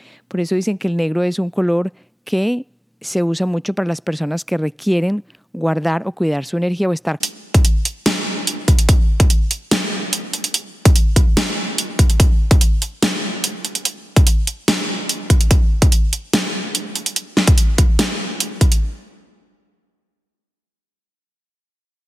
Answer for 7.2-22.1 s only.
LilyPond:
\new DrumStaff \with { instrumentName = "Drums" } \drummode { \time 4/4 \tempo 4 = 145 hh8. <hh bd>16 hh8 hh8 <hh sn>4 hh8 <hh bd>16 hh16 | <hh bd>8. <hh bd>16 hh8 hh8 <hh sn>4 hh8 hh16 hh16 | hh8. <hh bd>16 hh8 <hh bd>8 <hh sn>4 hh8 <hh bd>16 hh16 | <hh bd>8. <hh bd>16 hh8 hh8 <hh sn>4 hh8 hh16 hh16 |
hh8. <hh bd>16 hh8 hh8 <hh sn>4 hh8 <hh bd>16 hh16 | <hh bd>8. <hh bd>16 hh8 hh8 <hh sn>4 hh8 hh16 hh16 | hh8 sn16 <hh bd>16 hh8 <hh bd>8 <hh sn>4 hh8 <hh bd>16 hh16 | r4 r4 r4 r4 |
r4 r4 r4 r4 | }